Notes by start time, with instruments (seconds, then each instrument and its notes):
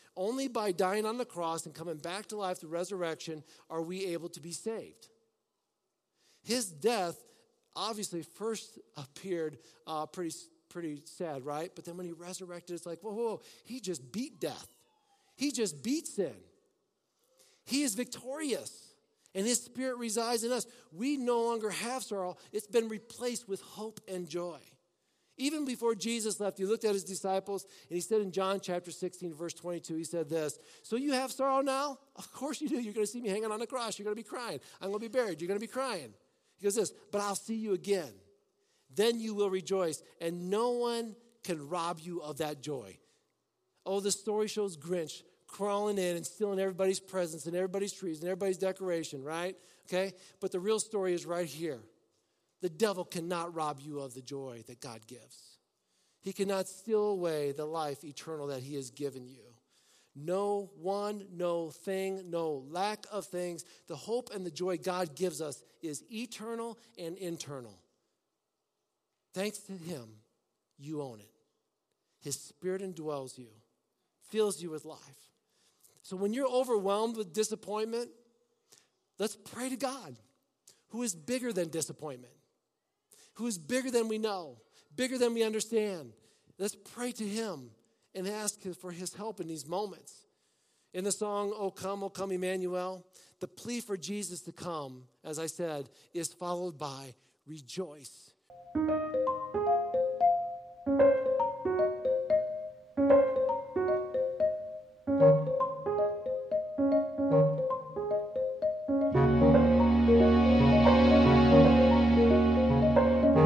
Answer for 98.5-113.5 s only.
98.75 grand piano D#4
98.88 grand piano D#5, marimba D#5
99.14 marimba C5
99.27 marimba C6
99.54 grand piano G#4
99.67 marimba F5
99.94 marimba C5
100.21 marimba F5
100.86 grand piano C#4
100.99 grand piano C5, marimba C#5
101.26 marimba C5
101.39 marimba A#5
101.65 grand piano F#4
101.79 marimba D#5
102.05 marimba C5
102.30 marimba D#5
102.97 grand piano C#4
103.10 grand piano C5, marimba C#5
103.36 marimba C5
103.49 marimba A#5
103.76 grand piano F#4
103.88 marimba D#5
104.14 marimba C5
104.40 marimba D#5
105.07 grand piano C#4
105.20 bass clarinet D#3, grand piano C#5, marimba C#5
105.47 marimba C5
105.61 marimba C6
105.86 grand piano G#4
105.99 marimba D#5
106.26 marimba C5
106.51 marimba D#5
106.78 grand piano C#4
106.92 marimba D#5
107.18 grand piano C#4
107.30 bass clarinet D#3, grand piano C#5, marimba C#5
107.58 marimba C5
107.70 marimba C6
107.96 grand piano G#4
108.11 marimba D#5
108.36 marimba C5
108.62 marimba D#5
108.88 grand piano C#4
109.01 marimba D#5
109.14 cello D#2, bass clarinet C#3, violin section C#4 F#4, grand piano F#4
109.41 bass clarinet D#3, grand piano C#4, marimba C#5
109.54 grand piano C5
109.67 marimba C5
109.80 marimba A#5
110.08 marimba A#4
110.20 grand piano F#4, marimba D#5
110.46 marimba C5
110.60 bass clarinet C#3
110.72 marimba D#5
110.85 grand piano C5, marimba A#5
111.11 grand piano C#4, marimba D#5
111.25 bass clarinet C#3, grand piano F#4
111.51 bass clarinet D#3, grand piano C#4, marimba C#5
111.65 grand piano C5
111.78 marimba C5
111.91 marimba A#5
112.17 marimba A#4
112.30 grand piano F#4, marimba D#5
112.57 marimba C5
112.69 bass clarinet C#3
112.82 marimba D#5
112.96 grand piano C5, marimba A#5
113.23 grand piano C#4, marimba D#5
113.35 cello F2, bass clarinet D#3, violin section D#4 G#4, grand piano G#4